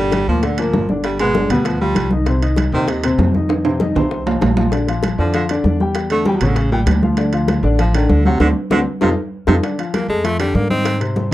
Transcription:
Already playing: upright bass G1, upright piano D3 D4 D5, baritone saxophone G3
0.12 high bongo, high conga, high timbale
0.28 upright bass D2, upright piano A#2 A#3 A#4, baritone saxophone F3, high conga
0.43 upright piano D3 D4 D5, baritone saxophone D3, high bongo, high conga, high timbale
0.58 upright piano A#2 A#3 A#4, baritone saxophone F3, high bongo, high conga, high timbale
0.73 upright bass G1, high bongo, low bongo, high conga, low timbale
0.89 upright piano D3 D4 D5, high bongo, high conga
1.04 baritone saxophone G3, high bongo, high conga, high timbale
1.19 upright piano B2 B3 B4, baritone saxophone G#3, high bongo, high conga, high timbale
1.35 upright piano D3 D4 D5, high bongo, high conga
1.50 upright bass D2, upright piano B2 B3 B4, baritone saxophone G3, high conga, low conga, high timbale
1.65 baritone saxophone F3, high bongo, high conga, high timbale
1.80 upright piano F3 F4 F5, baritone saxophone G3, high bongo, high conga
1.95 upright bass C2, high bongo, low bongo, high conga, high timbale
2.11 upright piano D#3 D#4 D#5, high bongo, high conga
2.26 upright piano C3 C4 C5, high bongo, high conga, high timbale
2.41 upright piano D#3 D#4 D#5, high bongo, high conga, high timbale
2.56 high bongo, high conga, high timbale
2.72 upright bass D#2, upright piano C3 C4 C5, baritone saxophone D#3, high conga
2.88 baritone saxophone C3, upright piano D#3 D#4 D#5, high bongo, high conga, high timbale
3.04 upright piano C3 C4 C5, high bongo, high conga, high timbale
3.18 upright bass F2, high bongo, low bongo, high conga, low timbale
3.34 upright piano D#3 D#4 D#5, high bongo, high conga
3.49 high bongo, high conga, high timbale
3.65 upright piano C3 C4 C5, high bongo, high conga, high timbale
3.80 upright piano D#3 D#4 D#5, high bongo, high conga
3.95 upright bass C2, upright piano C3 C4 C5, high conga, low conga, high timbale
4.11 high bongo, high conga
4.26 upright piano F3 F4 F5, high bongo, high conga, low timbale
4.41 upright bass A#1, high bongo, low bongo, high conga, low timbale
4.57 upright piano F3 F4 F5, high bongo, high conga, low timbale
4.72 upright piano D3 D4 D5, high bongo, high conga, high timbale
4.87 upright piano F3 F4 F5, high bongo, high conga, high timbale
5.03 high bongo, high conga, high timbale
5.18 upright bass F2, upright piano D3 D4 D5, baritone saxophone F3, high conga
5.34 baritone saxophone D3, upright piano F3 F4 F5, high bongo, high conga, high timbale
5.49 upright piano D3 D4 D5, high bongo, high conga, high timbale
5.64 upright bass E2, high bongo, low bongo, high conga
5.80 upright piano G3 G4 G5, high bongo, high conga
5.95 high bongo, high conga, high timbale
6.10 upright piano D3 D4 D5, baritone saxophone A3, high bongo, high conga, high timbale
6.25 baritone saxophone G3, upright piano G3 G4 G5, high bongo, high conga
6.36 baritone saxophone F#3
6.41 upright bass A1, upright piano C#3 C#4 C#5, high conga, low conga, high timbale
6.47 baritone saxophone D3
6.56 baritone saxophone C#3, high bongo, high conga, high timbale
6.71 baritone saxophone A#2, upright piano G3 G4 G5, high bongo, high conga
6.86 upright bass D2, high bongo, low bongo, high conga, high timbale, low timbale
7.02 upright piano F3 F4 F5, high bongo, high conga
7.17 upright piano D3 D4 D5, high bongo, high conga, high timbale
7.33 upright piano F3 F4 F5, high bongo, high timbale
7.48 high bongo, high conga, high timbale
7.63 upright bass A1, upright piano D3 D4 D5, high conga
7.79 baritone saxophone F3, upright piano F3 F4 F5, high bongo, high conga, high timbale
7.94 upright piano D3 D4 D5, baritone saxophone D#3, high bongo, high conga, high timbale
8.09 upright bass D2, baritone saxophone D3, high bongo, low bongo, high conga
8.25 baritone saxophone C3, upright piano F#3 F#4 F#5, high bongo, high conga
8.40 upright bass D2, baritone saxophone D3, upright piano C4 D4 F#4, high bongo, high conga, high timbale
8.70 upright bass D2, baritone saxophone D3, upright piano C4 D4 F#4, high bongo, high conga, high timbale
9.01 upright bass F2, baritone saxophone C3, upright piano D#4 F4 A4, high bongo, high conga, high timbale
9.47 upright bass F2, baritone saxophone C3, upright piano D#4 F4 A4, high bongo, high conga, high timbale
9.63 upright piano D3 D4 D5, high bongo, high conga, high timbale
9.79 upright piano F3 F4 F5, high bongo, high conga, high timbale
9.94 tenor saxophone A#3, high bongo, high conga, high timbale
10.08 upright bass F2, tenor saxophone G#3, upright piano A3 A4 A5, high conga
10.24 upright piano F3 F4 F5, tenor saxophone A3, high bongo, high conga, high timbale
10.39 upright piano D3 D4 D5, tenor saxophone G3, high bongo, high conga, high timbale
10.55 upright bass G#2, tenor saxophone A#3, high bongo, low bongo, high conga
10.70 upright piano D#3 D#4 D#5, tenor saxophone C4, high bongo, high conga
10.85 high bongo, high timbale
11.00 upright piano C3 C4 C5, high bongo, high timbale
11.16 high bongo, high conga

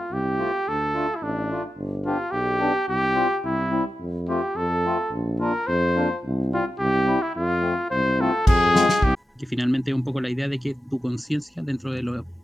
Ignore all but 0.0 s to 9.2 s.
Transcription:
Already playing: trumpet F4
0.11 tuba C2, trumpet G4
0.38 accordion A3 C4 F4
0.67 tuba D2, trumpet A4
0.94 accordion A3 D4 F4
1.16 trumpet E4
1.21 tuba A1, trumpet D4
1.50 accordion A3 D4 F4
1.77 tuba G1
2.05 accordion B3 D4 G4, trumpet F4
2.31 tuba B1, trumpet G4
2.59 accordion B3 D4 G4
2.88 tuba C2, trumpet G4
3.14 accordion G3 C4 F4
3.44 tuba C2, trumpet E4
3.71 accordion G3 C4 E4
4.00 tuba F2
4.28 accordion A3 C4 F4, trumpet G4
4.55 tuba F2, trumpet A4
4.85 accordion A3 C4 F4
5.11 tuba A#1
5.40 accordion A#3 D4 F4, trumpet A#4
5.67 tuba F2, trumpet C5
5.96 accordion A#3 D4 F4
6.25 tuba C2
6.52 accordion G3 C4 F4, trumpet F4
6.79 tuba C2, trumpet G4
7.05 accordion G3 C4 E4
7.22 trumpet E4
7.35 tuba F2, trumpet F4
7.61 accordion A3 C4 F4
7.91 tuba C2, trumpet C5
8.18 accordion A3 C4 F4, trumpet A4
8.47 tuba F2, trumpet G#4, kick, crash
8.73 accordion G#3 C4 F4, snare, hi-hat pedal
8.89 snare
9.02 tuba C2, trumpet G4, kick

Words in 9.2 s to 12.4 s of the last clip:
que finalmente es un poco la idea de que tu conciencia dentro de los